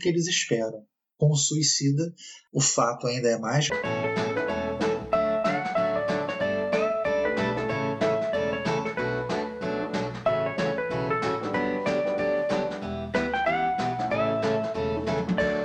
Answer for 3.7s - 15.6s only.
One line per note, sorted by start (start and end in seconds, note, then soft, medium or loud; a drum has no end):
3.72 3.83 B4 medium
3.72 snare soft
3.84 4.35 A1 medium
3.84 4.05 B2 medium
3.84 4.05 E3 medium
3.84 4.05 A3 medium
3.84 4.05 C#4 medium
3.84 4.05 A4 medium
3.84 4.04 C#5 medium
3.84 brush sweep soft
4.04 4.28 A4 medium
4.16 4.27 B2 medium
4.16 4.27 E3 medium
4.16 4.27 A3 medium
4.16 4.28 C#4 medium
4.16 4.28 A4 medium
4.16 snare medium
4.16 hi-hat pedal medium
4.30 4.35 A4 medium
4.35 4.47 B3 medium
4.35 4.47 C#4 medium
4.35 4.47 E4 medium
4.35 4.47 A4 medium
4.35 4.49 B4 medium
4.35 snare soft
4.48 4.99 E1 medium
4.48 4.69 B2 medium
4.48 4.69 E3 medium
4.48 4.69 A3 medium
4.48 4.69 C#4 medium
4.48 4.69 A4 medium
4.48 4.78 C#5 medium
4.48 brush sweep soft
4.79 4.92 B2 medium
4.79 4.92 E3 medium
4.79 4.92 A3 medium
4.79 4.98 B3 medium
4.79 4.98 C#4 medium
4.79 4.92 C#4 medium
4.79 4.98 E4 medium
4.79 4.98 F#4 medium
4.79 4.92 A4 medium
4.79 snare medium
4.79 hi-hat pedal medium
5.00 kick medium
5.12 5.64 D2 medium
5.12 5.33 D3 medium
5.12 5.33 F#3 soft
5.12 5.33 A3 medium
5.12 5.33 D4 medium
5.12 5.34 F#4 medium
5.12 5.44 E5 loud
5.12 brush sweep soft
5.44 5.56 D3 medium
5.44 5.56 F#3 medium
5.44 5.56 A3 medium
5.44 5.56 D4 medium
5.44 5.56 F#4 medium
5.44 5.75 F#5 loud
5.44 snare medium
5.44 hi-hat pedal medium
5.64 snare soft
5.75 6.28 A1 medium
5.75 5.97 D3 medium
5.75 5.97 F#3 medium
5.75 5.97 A3 medium
5.75 5.98 D4 medium
5.75 5.98 F#4 medium
5.75 5.96 E5 loud
5.75 brush sweep soft
5.96 6.28 D5 medium
6.08 6.19 D3 medium
6.08 6.19 F#3 medium
6.08 6.26 A3 medium
6.08 6.20 A3 medium
6.08 6.26 D4 medium
6.08 6.20 D4 medium
6.08 6.26 F#4 medium
6.08 6.20 F#4 medium
6.08 6.27 A4 medium
6.08 snare medium
6.08 hi-hat pedal soft
6.28 6.41 C#5 medium
6.28 snare soft
6.40 6.92 G1 medium
6.40 6.61 G3 medium
6.40 6.61 A3 medium
6.40 6.61 D4 medium
6.40 6.62 A4 medium
6.40 6.74 D5 medium
6.40 brush sweep soft
6.72 6.84 G3 medium
6.72 6.84 A3 medium
6.72 6.84 D4 medium
6.72 6.84 A4 medium
6.72 7.03 E5 loud
6.72 snare medium
6.72 hi-hat pedal medium
7.04 7.32 C#2 medium
7.04 7.25 G3 medium
7.04 7.26 A3 medium
7.04 7.26 D4 medium
7.04 7.26 A4 medium
7.04 7.25 D5 loud
7.04 brush sweep soft
7.23 7.54 A3 medium
7.23 7.54 D4 medium
7.23 7.55 G4 medium
7.23 7.55 A4 medium
7.23 7.58 B4 medium
7.37 7.64 B1 medium
7.37 7.48 G3 medium
7.37 7.48 A3 medium
7.37 7.48 D4 medium
7.37 7.49 A4 medium
7.37 snare medium
7.37 hi-hat pedal soft
7.55 7.67 A3 medium
7.55 7.67 C#4 medium
7.55 7.67 E4 medium
7.55 7.68 A4 medium
7.55 snare soft
7.68 8.20 A1 medium
7.68 7.89 C#3 medium
7.68 7.90 E3 medium
7.68 7.90 A3 medium
7.68 7.90 C#4 medium
7.68 7.90 A4 medium
7.68 8.02 C#5 medium
7.68 brush sweep medium
7.99 8.12 C#3 medium
7.99 8.12 E3 medium
7.99 8.18 A3 medium
7.99 8.13 A3 medium
7.99 8.18 C#4 medium
7.99 8.13 C#4 medium
7.99 8.19 E4 medium
7.99 8.19 A4 medium
7.99 8.13 A4 medium
7.99 8.31 E5 medium
7.99 snare medium
7.99 hi-hat pedal soft
8.21 snare soft
8.33 8.84 E1 medium
8.33 8.54 C#3 medium
8.33 8.54 E3 medium
8.33 8.54 A3 medium
8.33 8.54 C#4 medium
8.33 8.54 A4 medium
8.33 8.52 D5 medium
8.33 brush sweep soft
8.53 8.86 C#5 medium
8.65 8.76 C#3 medium
8.65 8.76 E3 medium
8.65 8.76 A3 medium
8.65 8.77 C#4 medium
8.65 8.77 A4 medium
8.65 snare medium
8.65 hi-hat pedal medium
8.85 8.90 A4 medium
8.85 snare soft
8.97 9.23 B1 medium
8.97 9.18 B2 medium
8.97 9.19 F#3 medium
8.97 9.19 A3 medium
8.97 9.19 D4 medium
8.97 9.19 F#4 medium
8.97 9.93 B4 medium
8.97 brush sweep medium
9.29 9.56 D2 medium
9.29 9.41 B2 medium
9.29 9.41 F#3 medium
9.29 9.41 A3 medium
9.29 9.41 D4 medium
9.29 9.41 F#4 medium
9.29 snare medium
9.29 hi-hat pedal medium
9.61 9.88 C#2 medium
9.61 9.82 B2 medium
9.61 9.82 F#3 medium
9.61 9.82 A3 medium
9.61 9.83 D4 medium
9.61 9.83 F#4 medium
9.61 brush sweep medium
9.80 9.91 A3 medium
9.80 9.92 B3 medium
9.80 9.92 D4 medium
9.80 9.92 F#4 medium
9.93 10.21 B1 medium
9.93 10.05 B2 medium
9.93 10.05 F#3 medium
9.93 10.05 A3 medium
9.93 10.05 D4 medium
9.93 10.05 F#4 medium
9.93 snare medium
9.93 hi-hat pedal medium
10.14 snare soft
10.26 10.51 A1 medium
10.26 10.46 C#3 medium
10.26 10.47 E3 medium
10.26 10.47 A3 soft
10.26 10.47 C#4 medium
10.26 10.47 F#4 medium
10.26 10.46 E5 loud
10.26 brush sweep medium
10.46 10.57 C#5 medium
10.58 10.85 C#2 medium
10.58 10.69 C#3 medium
10.58 10.69 E3 medium
10.58 10.69 A3 medium
10.58 10.70 C#4 medium
10.58 10.70 F#4 medium
10.58 10.77 C#5 medium
10.58 snare medium
10.58 hi-hat pedal medium
10.78 11.10 B4 medium
10.89 11.17 B1 medium
10.89 11.11 C#3 medium
10.89 11.11 E3 medium
10.89 11.11 A3 medium
10.89 11.11 C#4 medium
10.89 11.11 F#4 medium
10.89 brush sweep soft
11.10 11.54 A4 medium
11.21 11.49 A1 medium
11.21 11.33 C#3 medium
11.21 11.33 E3 medium
11.21 11.33 A3 medium
11.21 11.34 C#4 medium
11.21 11.34 F#4 medium
11.21 snare medium
11.21 hi-hat pedal medium
11.41 11.83 G3 medium
11.41 11.84 B3 medium
11.41 11.84 D4 medium
11.41 11.84 F#4 medium
11.41 snare soft
11.53 12.05 G1 medium
11.53 11.74 D3 soft
11.53 11.75 F#3 medium
11.53 11.75 B3 medium
11.53 11.75 D4 medium
11.53 11.75 G4 medium
11.53 11.87 B4 medium
11.53 brush sweep medium
11.86 11.97 D3 medium
11.86 11.97 F#3 medium
11.86 11.97 B3 medium
11.86 11.98 D4 medium
11.86 11.98 G4 medium
11.86 12.18 D5 medium
11.86 snare medium
11.86 hi-hat pedal medium
12.05 12.16 G3 medium
12.05 12.17 B3 medium
12.05 12.17 D4 medium
12.05 12.17 F#4 medium
12.05 snare soft
12.18 12.69 D2 medium
12.18 12.39 D3 medium
12.18 12.39 F#3 medium
12.18 12.39 B3 medium
12.18 12.39 D4 medium
12.18 12.39 G4 medium
12.18 12.67 D5 medium
12.18 brush sweep soft
12.49 12.61 D3 medium
12.49 12.61 F#3 medium
12.49 12.82 G3 medium
12.49 12.61 B3 medium
12.49 12.82 B3 medium
12.49 12.61 D4 medium
12.49 12.82 D4 medium
12.49 12.83 F#4 medium
12.49 12.62 G4 medium
12.49 snare medium
12.49 hi-hat pedal medium
12.70 snare soft
12.82 13.08 E1 medium
12.82 13.03 E3 medium
12.82 13.03 B3 medium
12.82 13.03 E4 medium
12.82 13.03 G4 medium
12.82 brush sweep soft
13.14 13.41 D2 medium
13.14 13.25 E3 medium
13.14 13.26 B3 medium
13.14 13.26 E4 medium
13.14 13.26 G4 medium
13.14 13.35 B4 medium
13.14 snare medium
13.14 hi-hat pedal medium
13.34 13.46 G5 loud
13.34 snare soft
13.46 13.73 C#2 medium
13.46 13.67 E3 medium
13.46 13.67 B3 medium
13.46 13.67 E4 medium
13.46 13.68 G4 medium
13.46 14.07 F#5 loud
13.46 brush sweep medium
13.78 14.05 B1 medium
13.78 13.89 E3 medium
13.78 13.90 B3 medium
13.78 13.90 E4 medium
13.78 13.90 G4 medium
13.78 snare medium
13.78 hi-hat pedal medium
13.99 14.40 A3 medium
13.99 14.41 C#4 medium
13.99 14.41 E4 medium
13.99 14.41 A4 medium
13.99 snare soft
14.10 14.62 A1 medium
14.10 14.31 C#3 medium
14.10 14.32 E3 medium
14.10 14.32 A3 medium
14.10 14.32 C#4 medium
14.10 14.32 A4 medium
14.10 14.71 E5 medium
14.10 brush sweep soft
14.42 14.54 C#3 medium
14.42 14.54 E3 medium
14.42 14.54 A3 medium
14.42 14.54 C#4 medium
14.42 14.54 A4 medium
14.42 snare medium
14.42 hi-hat pedal medium
14.63 snare soft
14.74 15.26 E1 medium
14.74 14.95 C#3 medium
14.74 14.95 E3 medium
14.74 14.95 A3 medium
14.74 14.96 C#4 medium
14.74 14.96 A4 medium
14.74 brush sweep medium
14.95 15.06 A3 medium
14.95 15.06 C#4 medium
14.95 15.06 E4 medium
14.95 15.07 A4 medium
15.07 15.18 C#3 medium
15.07 15.18 E3 medium
15.07 15.18 A3 medium
15.07 15.18 C#4 medium
15.07 15.19 A4 medium
15.07 hi-hat pedal medium
15.07 high tom soft
15.18 high tom medium
15.26 15.37 A3 medium
15.26 15.38 D4 medium
15.26 15.38 F#4 medium
15.26 15.38 A4 medium
15.26 high tom medium
15.38 15.65 D2 medium
15.38 15.59 D3 medium
15.38 15.60 F#3 medium
15.38 15.60 A3 medium
15.38 15.60 D4 medium
15.38 15.60 F#4 medium
15.38 15.65 D5 loud
15.38 brush sweep medium
15.38 kick medium
15.38 crash medium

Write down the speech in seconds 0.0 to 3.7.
que eles esperam. Com o suicida, o fato ainda é mais